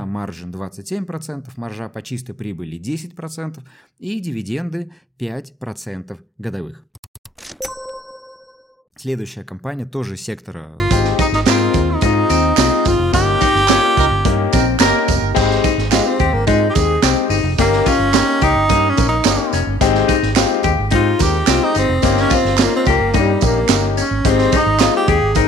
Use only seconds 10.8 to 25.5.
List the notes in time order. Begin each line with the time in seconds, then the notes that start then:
Already playing: F4
10.91 G#1 G#3 C4 D#4 G4, kick, closed hi-hat, tambourine
11.04 snare
11.19 D#4, kick, closed hi-hat, tambourine
11.32 G#1 D#4, snare
11.46 G#2 G#3 C4 D#4 F4 A#4, snare, clap, closed hi-hat, tambourine
11.74 D#2, kick, closed hi-hat, tambourine
11.90 D#4
12.01 G#2 G#3 C4 D#4 F4, kick, closed hi-hat, tambourine
12.05 D#4
12.30 D#2 C4, closed hi-hat, tambourine
12.57 C2 G#3 C4 D#4 F4, snare, clap, closed hi-hat, tambourine
12.85 G1 F4, kick, closed hi-hat, tambourine
12.99 F1
13.13 G1 A#3 C#4 D#4 G4, kick, closed hi-hat, tambourine
13.41 D#4, kick, closed hi-hat, tambourine
13.55 G1, snare
13.68 A#3 C#4 D#4 F4, snare, clap, closed hi-hat, tambourine
13.97 C#2 D#4 G4 A#4, kick, closed hi-hat
14.11 G1
14.25 G2 A#3 C#4 D#4 G4, kick, closed hi-hat
14.52 A#1 C4 D#4 G4 A#4, kick, snare, closed hi-hat, tambourine
14.79 G1 A#3 C#4 D#4 G4 A#4, snare, clap, closed hi-hat, tambourine
15.08 F1, kick, closed hi-hat, tambourine
15.22 G1
15.34 G#1 G#3 C4 D#4 G4, kick, crash, tambourine
15.51 snare
15.64 D#4, kick, closed hi-hat, tambourine
15.78 G#1, snare
15.91 G#3 C4 D#4 F4 G4, snare, clap, closed hi-hat, tambourine
16.07 C4
16.19 D#2 G4, kick, closed hi-hat
16.33 G#1 A#3
16.47 G#2 G#3 C4 D#4 F4, kick, closed hi-hat, tambourine
16.70 G4
16.75 D#2 G#3 C4 D#4 G4 G#4, kick, snare, closed hi-hat, tambourine
17.02 C2 G#3 C4 D#4 G4, snare, clap, closed hi-hat, tambourine
17.30 G1 D#4, open hi-hat, tambourine
17.44 F1
17.58 G1 A#3 C#4 D#4 G4, kick, closed hi-hat, tambourine
17.73 snare
17.86 C#4 F4, kick, closed hi-hat, tambourine
17.99 G1
18.13 A#3 C#4 D#4 G4, snare, clap, closed hi-hat, tambourine
18.41 C#2 D#4 G4, kick, closed hi-hat, tambourine
18.55 G1
18.69 G2 A#3 C#4 D#4 G4, kick, closed hi-hat, tambourine
18.90 C#4
18.97 A#1 A#3 C#4 D#4 A#4, kick, closed hi-hat, tambourine
19.09 D#4
19.24 G1 A#3 C#4 D#4 G4, snare, clap, closed hi-hat, tambourine
19.53 F1 C#4, closed hi-hat, tambourine
19.67 G1
19.81 G#1 G#3 C4 D#4 G4, kick, closed hi-hat, tambourine
19.95 snare
20.08 D#4, kick, closed hi-hat, tambourine
20.23 G#1, snare
20.36 G#3 C4 D#4 F4 G4, snare, clap, closed hi-hat, tambourine
20.63 D#2 G4, kick, closed hi-hat, tambourine
20.78 G#1
20.91 G#2 G#3 C4 D#4 G4, kick, closed hi-hat
20.95 F4
21.19 D#2 G#3 C4 D#4 G4 A#4, kick, snare, closed hi-hat, tambourine
21.47 C2 G#3 C4 D#4 F4 G4, snare, clap, closed hi-hat, tambourine
21.64 D#4
21.75 G1 C4 D#4, closed hi-hat, tambourine
21.89 F1
22.02 G1 A#3 C#4 D#4 G4, kick, closed hi-hat, tambourine
22.17 C#4, snare
22.30 F4, kick, closed hi-hat, tambourine
22.34 C4
22.45 G1, snare
22.58 A#3 C#4 D#4 F4, snare, clap, closed hi-hat, tambourine
22.62 A#3
22.76 C4
22.85 C#2 A#3 G4, kick, closed hi-hat, tambourine
23.00 G1
23.14 G2 A#3 C#4 D#4 G4, kick, closed hi-hat, tambourine
23.18 G3
23.41 A#1 A#3 C#4 D#4 G4, kick, closed hi-hat, tambourine
23.46 A#3
23.69 G1 A#3 C#4 D#4 G4, snare, clap, closed hi-hat, tambourine
23.97 C#4, closed hi-hat, tambourine
24.11 G#1
24.25 G#1 G#3 C4 D#4 G4, kick, closed hi-hat, tambourine
24.30 C4
24.38 snare
24.52 D#4, kick, closed hi-hat, tambourine
24.57 D#4
24.66 G#1
24.79 G#3 C4 D#4 F4 G#4, snare, clap, closed hi-hat, tambourine
24.97 G4
25.08 D#2 G4 G#4, kick, closed hi-hat
25.22 G#1
25.35 G#3 C4 D#4 A#4, kick, closed hi-hat, tambourine